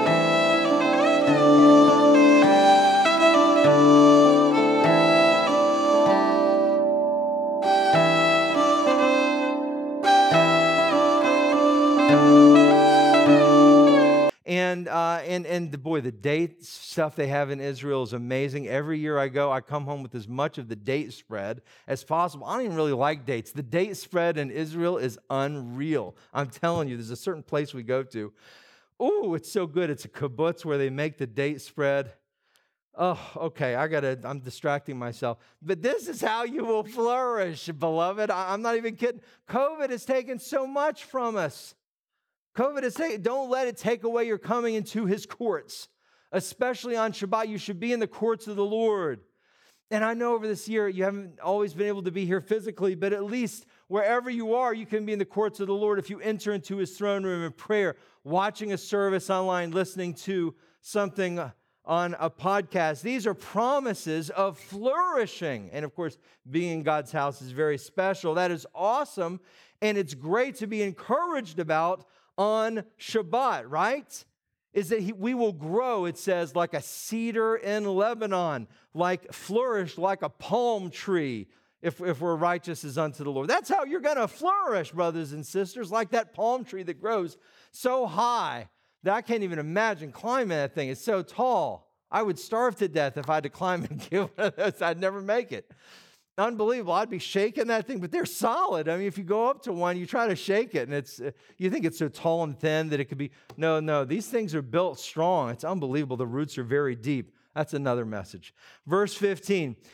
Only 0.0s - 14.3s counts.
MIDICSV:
0, 0, Header, 1, 4, 480
1, 0, Start_track
1, 0, Tempo, 598802
1, 69, Time_signature, 4, 2, 24, 8
1, 4389, Tempo, 617284
1, 6789, Tempo, 591133
1, 11444, End_track
2, 0, Start_track
2, 0, Title_t, "Erhu"
2, 0, Program_c, 0, 110
2, 48, Note_on_c, 0, 76, 86
2, 518, Note_on_c, 0, 74, 79
2, 530, Note_off_c, 0, 76, 0
2, 642, Note_on_c, 0, 72, 72
2, 654, Note_off_c, 0, 74, 0
2, 746, Note_on_c, 0, 76, 76
2, 758, Note_off_c, 0, 72, 0
2, 983, Note_off_c, 0, 76, 0
2, 988, Note_on_c, 0, 74, 85
2, 1720, Note_on_c, 0, 72, 78
2, 1732, Note_off_c, 0, 74, 0
2, 1938, Note_on_c, 0, 79, 98
2, 1950, Note_off_c, 0, 72, 0
2, 2445, Note_on_c, 0, 76, 86
2, 2457, Note_off_c, 0, 79, 0
2, 2554, Note_off_c, 0, 76, 0
2, 2558, Note_on_c, 0, 76, 80
2, 2675, Note_on_c, 0, 74, 82
2, 2687, Note_off_c, 0, 76, 0
2, 2863, Note_off_c, 0, 74, 0
2, 2867, Note_on_c, 0, 76, 59
2, 2940, Note_on_c, 0, 74, 89
2, 2952, Note_off_c, 0, 76, 0
2, 3627, Note_off_c, 0, 74, 0
2, 3632, Note_on_c, 0, 69, 72
2, 3892, Note_on_c, 0, 76, 90
2, 3904, Note_off_c, 0, 69, 0
2, 4382, Note_on_c, 0, 74, 78
2, 4394, Note_off_c, 0, 76, 0
2, 4872, Note_on_c, 0, 67, 68
2, 4884, Note_off_c, 0, 74, 0
2, 5359, Note_off_c, 0, 67, 0
2, 6068, Note_on_c, 0, 79, 80
2, 6310, Note_on_c, 0, 76, 89
2, 6321, Note_off_c, 0, 79, 0
2, 6785, Note_off_c, 0, 76, 0
2, 6789, Note_on_c, 0, 74, 83
2, 7038, Note_on_c, 0, 72, 63
2, 7050, Note_off_c, 0, 74, 0
2, 7065, Note_on_c, 0, 74, 55
2, 7077, Note_off_c, 0, 72, 0
2, 7137, Note_on_c, 0, 72, 71
2, 7149, Note_off_c, 0, 74, 0
2, 7508, Note_off_c, 0, 72, 0
2, 7996, Note_on_c, 0, 79, 89
2, 8226, Note_on_c, 0, 76, 87
2, 8238, Note_off_c, 0, 79, 0
2, 8705, Note_on_c, 0, 74, 89
2, 8718, Note_off_c, 0, 76, 0
2, 8949, Note_off_c, 0, 74, 0
2, 8959, Note_on_c, 0, 72, 72
2, 9192, Note_on_c, 0, 74, 77
2, 9204, Note_off_c, 0, 72, 0
2, 9570, Note_on_c, 0, 72, 77
2, 9583, Note_off_c, 0, 74, 0
2, 9686, Note_on_c, 0, 74, 88
2, 9699, Note_off_c, 0, 72, 0
2, 10031, Note_on_c, 0, 76, 74
2, 10043, Note_off_c, 0, 74, 0
2, 10159, Note_on_c, 0, 79, 92
2, 10171, Note_off_c, 0, 76, 0
2, 10505, Note_on_c, 0, 76, 76
2, 10517, Note_off_c, 0, 79, 0
2, 10614, Note_off_c, 0, 76, 0
2, 10618, Note_on_c, 0, 74, 83
2, 11096, Note_on_c, 0, 72, 67
2, 11109, Note_off_c, 0, 74, 0
2, 11444, Note_off_c, 0, 72, 0
2, 11444, End_track
3, 0, Start_track
3, 0, Title_t, "Hammered dulcimer"
3, 0, Program_c, 1, 15
3, 0, Note_on_c, 1, 57, 60
3, 0, Note_on_c, 1, 60, 45
3, 0, Note_on_c, 1, 62, 43
3, 12, Note_on_c, 1, 67, 50
3, 82, Note_on_c, 1, 64, 62
3, 424, Note_off_c, 1, 64, 0
3, 427, Note_on_c, 1, 64, 58
3, 556, Note_off_c, 1, 62, 0
3, 559, Note_on_c, 1, 62, 66
3, 676, Note_off_c, 1, 60, 0
3, 679, Note_on_c, 1, 60, 59
3, 1024, Note_off_c, 1, 62, 0
3, 1027, Note_on_c, 1, 62, 68
3, 1448, Note_off_c, 1, 64, 0
3, 1451, Note_on_c, 1, 64, 50
3, 1511, Note_off_c, 1, 62, 0
3, 1515, Note_on_c, 1, 62, 72
3, 1981, Note_off_c, 1, 67, 0
3, 1984, Note_on_c, 1, 67, 71
3, 2443, Note_off_c, 1, 64, 0
3, 2446, Note_on_c, 1, 64, 68
3, 2562, Note_off_c, 1, 64, 0
3, 2565, Note_on_c, 1, 64, 60
3, 2687, Note_off_c, 1, 62, 0
3, 2690, Note_on_c, 1, 62, 65
3, 2924, Note_off_c, 1, 62, 0
3, 2927, Note_on_c, 1, 62, 68
3, 3391, Note_off_c, 1, 57, 0
3, 3403, Note_off_c, 1, 60, 0
3, 3406, Note_on_c, 1, 60, 61
3, 3665, Note_on_c, 1, 57, 56
3, 3850, Note_off_c, 1, 67, 0
3, 3853, Note_on_c, 1, 67, 51
3, 3909, Note_off_c, 1, 64, 0
3, 3913, Note_on_c, 1, 64, 66
3, 4265, Note_off_c, 1, 64, 0
3, 4268, Note_on_c, 1, 64, 58
3, 4396, Note_off_c, 1, 62, 0
3, 4399, Note_on_c, 1, 62, 57
3, 4736, Note_off_c, 1, 57, 0
3, 4739, Note_on_c, 1, 57, 51
3, 4863, Note_on_c, 1, 55, 54
3, 6069, Note_off_c, 1, 67, 0
3, 6072, Note_on_c, 1, 67, 71
3, 6317, Note_off_c, 1, 64, 0
3, 6320, Note_on_c, 1, 64, 64
3, 6548, Note_off_c, 1, 60, 0
3, 6735, Note_off_c, 1, 64, 0
3, 6738, Note_on_c, 1, 64, 49
3, 6781, Note_off_c, 1, 62, 0
3, 6784, Note_on_c, 1, 62, 65
3, 7031, Note_on_c, 1, 60, 62
3, 7156, Note_off_c, 1, 60, 0
3, 7160, Note_on_c, 1, 60, 57
3, 7976, Note_off_c, 1, 67, 0
3, 7979, Note_on_c, 1, 67, 74
3, 8226, Note_off_c, 1, 64, 0
3, 8229, Note_on_c, 1, 64, 77
3, 8247, Note_off_c, 1, 57, 0
3, 8582, Note_off_c, 1, 64, 0
3, 8585, Note_on_c, 1, 64, 67
3, 8640, Note_off_c, 1, 55, 0
3, 8702, Note_off_c, 1, 62, 0
3, 8706, Note_on_c, 1, 62, 72
3, 8957, Note_off_c, 1, 60, 0
3, 8960, Note_on_c, 1, 60, 64
3, 9196, Note_off_c, 1, 62, 0
3, 9199, Note_on_c, 1, 62, 72
3, 9552, Note_off_c, 1, 60, 0
3, 9556, Note_on_c, 1, 60, 66
3, 9675, Note_off_c, 1, 62, 0
3, 9678, Note_on_c, 1, 62, 69
3, 10013, Note_off_c, 1, 64, 0
3, 10017, Note_on_c, 1, 64, 58
3, 10125, Note_off_c, 1, 67, 0
3, 10129, Note_on_c, 1, 67, 69
3, 10487, Note_off_c, 1, 64, 0
3, 10490, Note_on_c, 1, 64, 60
3, 10621, Note_off_c, 1, 62, 0
3, 10624, Note_on_c, 1, 62, 71
3, 10976, Note_off_c, 1, 62, 0
3, 10980, Note_on_c, 1, 62, 58
3, 11095, Note_off_c, 1, 60, 0
3, 11098, Note_on_c, 1, 60, 50
3, 11444, Note_off_c, 1, 60, 0
3, 11444, Note_off_c, 1, 62, 0
3, 11444, Note_off_c, 1, 64, 0
3, 11444, Note_off_c, 1, 67, 0
3, 11444, End_track
4, 0, Start_track
4, 0, Title_t, "Guzheng"
4, 0, Program_c, 2, 107
4, 0, Note_on_c, 2, 55, 39
4, 0, Note_on_c, 2, 60, 37
4, 53, Note_on_c, 2, 52, 52
4, 310, Note_off_c, 2, 55, 0
4, 547, Note_off_c, 2, 60, 0
4, 1019, Note_on_c, 2, 50, 46
4, 1267, Note_on_c, 2, 57, 41
4, 1491, Note_off_c, 2, 52, 0
4, 1503, Note_on_c, 2, 62, 41
4, 1953, Note_on_c, 2, 55, 53
4, 2213, Note_off_c, 2, 57, 0
4, 2451, Note_off_c, 2, 50, 0
4, 2454, Note_off_c, 2, 62, 0
4, 2917, Note_on_c, 2, 50, 51
4, 3411, Note_off_c, 2, 55, 0
4, 3877, Note_on_c, 2, 52, 54
4, 4379, Note_off_c, 2, 50, 0
4, 4843, Note_on_c, 2, 55, 44
4, 5340, Note_off_c, 2, 52, 0
4, 6297, Note_on_c, 2, 52, 50
4, 6310, Note_off_c, 2, 55, 0
4, 7738, Note_off_c, 2, 52, 0
4, 8208, Note_on_c, 2, 52, 52
4, 9650, Note_on_c, 2, 50, 58
4, 9662, Note_off_c, 2, 52, 0
4, 10594, Note_off_c, 2, 50, 0
4, 10604, Note_on_c, 2, 50, 50
4, 11444, Note_off_c, 2, 50, 0
4, 11444, End_track
0, 0, End_of_file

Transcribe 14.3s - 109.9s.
And uh, and and the, boy, the date stuff they have in Israel is amazing. Every year I go, I come home with as much of the date spread as possible. I don't even really like dates. The date spread in Israel is unreal. I'm telling you, there's a certain place we go to. Oh, it's so good. It's a kibbutz where they make the date spread Oh, okay, I gotta, I'm distracting myself. But this is how you will flourish, beloved. I'm not even kidding. COVID has taken so much from us. COVID has taken, don't let it take away your coming into his courts, especially on Shabbat. You should be in the courts of the Lord. And I know over this year you haven't always been able to be here physically, but at least wherever you are, you can be in the courts of the Lord if you enter into his throne room in prayer, watching a service online, listening to something on a podcast. These are promises of flourishing. And of course, being in God's house is very special. That is awesome. And it's great to be encouraged about on Shabbat, right? Is that he, we will grow, it says, like a cedar in Lebanon, like flourish like a palm tree, if, if we're righteous as unto the Lord. That's how you're going to flourish, brothers and sisters, like that palm tree that grows so high that I can't even imagine climbing that thing. It's so tall. I would starve to death if I had to climb and get one of those. I'd never make it. Unbelievable. I'd be shaking that thing, but they're solid. I mean, if you go up to one, you try to shake it, and it's you think it's so tall and thin that it could be. No, no, these things are built strong. It's unbelievable. The roots are very deep. That's another message. Verse 15.